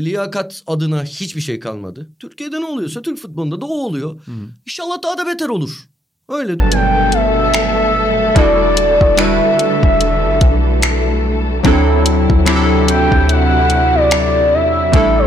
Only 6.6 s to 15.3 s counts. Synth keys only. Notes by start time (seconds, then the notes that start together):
Already playing: F#3 G3 B3 D4 F#4 A4 A#4 B4
8.35 G3 D4 E4 F#4 A4
9.17 G3 D4 E4 F#4 B4
11.63 F#3 C4 D4 E4 A4
12.45 F#3 C4 D4 E4 G4
12.56 A4
14.92 G3 A3 D4 E4 A4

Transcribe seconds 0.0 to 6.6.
liyakat adına hiçbir şey kalmadı. Türkiye'de ne oluyorsa Türk futbolunda da o oluyor. İnşallah daha da beter olur. Öyle